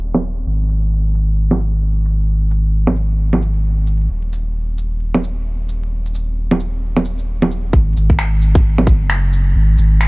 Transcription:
Already playing: D#1
0.14 low bongo
0.24 shaker
0.46 G#1
0.69 shaker
1.14 shaker
1.51 low bongo
1.60 shaker
2.05 shaker
2.51 shaker
2.87 low bongo
2.96 shaker
3.33 low bongo
3.42 shaker
3.87 shaker
4.10 D#1
4.33 shaker
4.78 shaker
5.15 low bongo
5.24 shaker
5.69 shaker
6.05 shaker
6.15 shaker
6.51 low bongo
6.60 shaker
6.97 low bongo, shaker
7.05 shaker
7.19 shaker
7.42 low bongo
7.51 shaker
7.73 G#1, kick
7.96 G#1, shaker
8.10 kick
8.19 finger snap
8.42 shaker
8.55 kick
8.78 low bongo
8.87 kick, shaker
9.01 F#1
9.10 finger snap
9.33 shaker
9.55 G#1
9.78 G#1, shaker
10.01 finger snap

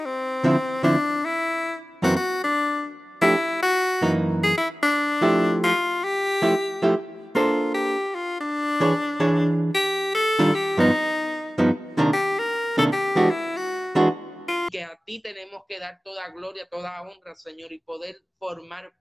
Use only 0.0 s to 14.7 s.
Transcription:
0.06 C4
0.44 D3 F3 C4 E4
0.83 D3 F3 C4 D4 E4
1.25 E4
2.02 F#2 E3 A#3 C4 F#4
2.16 F#4
2.44 D4
3.21 F3 A3 D4 E4 G4
3.62 F#4
4.01 F#2 E3 A#3 D#4
4.43 G#4
4.57 E4
4.83 D4
5.21 F3 A3 E4 G4
5.64 F4
6.04 G4
6.42 F3 A3 E4 G4
6.82 F3 A3 E4 G4
7.35 A#3 D4 F4 A4 C5
7.74 G4
8.15 F4
8.41 D4
8.80 E3 D4 G#4 C#5
9.20 E3 D4 G#4 C#5
9.74 G4
10.15 A4
10.39 D#3 G3 D4 F4
10.55 G4
10.77 G2 F3 B3 D#4
11.58 G2 F3 B3 D#4
11.97 C3 D#3 A#3 D4
12.13 G4
12.39 A#4
12.77 C3 D#3 A#3 D4 A4
12.92 G4
13.16 E3 G#3 D4 F#4
13.31 E4
13.57 F#4
13.95 E3 G#3 D4 F#4
14.48 F4

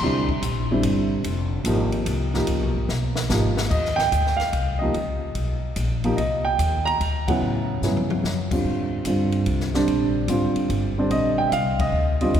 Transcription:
Already playing: C6
0.01 C2 D3 G3 C4 E4
0.29 kick
0.42 A#1, kick, hi-hat pedal, ride
0.71 D3 G3 C4 E4
0.83 G1, kick, ride
1.24 F1, kick, ride
1.64 G#1 F3 A#3 D#4 G4, kick, hi-hat pedal, ride
1.92 ride
2.06 C2, kick, ride
2.34 F3 A#3 D#4 G4, snare
2.47 C#2, kick, ride
2.61 B1
2.75 G#1
2.89 B1, snare
3.16 snare
3.30 G#1 F3 A#3 D#4 G4, snare, hi-hat pedal
3.57 snare
3.70 D#2 D#5, kick, crash
3.85 snare
3.96 G5, snare
4.12 D2, kick, hi-hat pedal, ride
4.26 snare
4.37 F5, snare, ride
4.53 C2, kick, ride
4.79 F3 A#3 D#4 D#5
4.83 G4
4.94 C#2, kick, ride
5.35 B1, kick, ride
5.76 A#1, kick, hi-hat pedal, ride
6.04 F3 A#3 D#4 G4, ride
6.17 C2 D#5, kick, ride
6.45 G5
6.59 D#2, kick, hi-hat pedal, ride
6.85 A#5, ride
7.00 D2, kick, ride
7.28 C#3 F#3 B3 E4 F#5, kick, ride
7.41 A2
7.82 G2 C#3 F#3 B3 E4, snare, hi-hat pedal
7.97 mid tom
8.10 mid tom
8.24 F#2, snare
8.51 D3 G3 C4 F4, kick, crash
8.64 G#2, kick
9.05 G2 D3 G3 C4 F4, kick, hi-hat pedal, ride
9.32 ride
9.46 C2, kick, ride
9.60 snare
9.74 D3 G3 C4 D4, snare
9.87 A#1, kick, ride
10.28 G#1 D3 G3 C4 F4, kick, hi-hat pedal, ride
10.56 muted upright bass stroke, ride
10.70 G1, kick, ride
10.98 D3 G3 C4 D4
11.10 A#1 D#5, kick, ride
11.38 G5
11.48 E5
11.52 C2 F5, kick, hi-hat pedal, ride
11.79 D#5, kick, ride
11.92 D2
12.21 D3 G3 C4 F4 D#5, ride
12.34 D#2, kick, ride

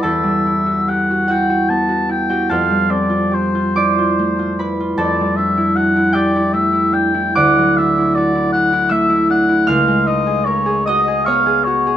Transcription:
Already playing: G3 B3 F#4 B4 B5
0.02 E2 A4 E5 A5
0.23 G3
0.46 E4
0.66 F#4
0.88 G4 F#5
1.10 F#4
1.28 E4 F#4 F#5 G5
1.50 F#4
1.69 B3 A5
1.88 F#4
2.09 E4 G5
2.29 F#4 G4 G5
2.49 F2 A4 F5 A5
2.70 G3
2.89 C4 D5
3.09 F4
3.31 G4 C5
3.55 F4
3.76 E4 D5 D6
3.98 F4
4.19 A3
4.39 F4
4.59 E4 B4 B5
4.80 F4
4.97 F2 A4 D5 A5
5.21 G3
5.36 D4 E5
5.57 E4
5.76 F#4 F#5
5.96 E4
6.13 D4 G4 D5 G5
6.36 E4
6.53 A3 E5
6.73 E4
6.93 D4 G5
7.14 E4
7.35 D2 D5 F#5 D6
7.58 F#3
7.77 D4 E5
7.98 E4
8.15 F#4 D5
8.35 E4
8.53 D4 F#5
8.73 E4
8.89 A3 E5 E6
9.09 E4
9.30 D4 F#5
9.49 E4
9.67 C#2 F5 F6
9.87 G#3
10.07 D#4 D#5
10.27 G#4
10.45 A#4 C#5
10.66 G#4
10.86 F#4 D#5 D#6
11.08 G#4
11.25 B3 C#5 F5 C#6
11.46 G#4
11.64 F#4 C#5
11.87 G#4

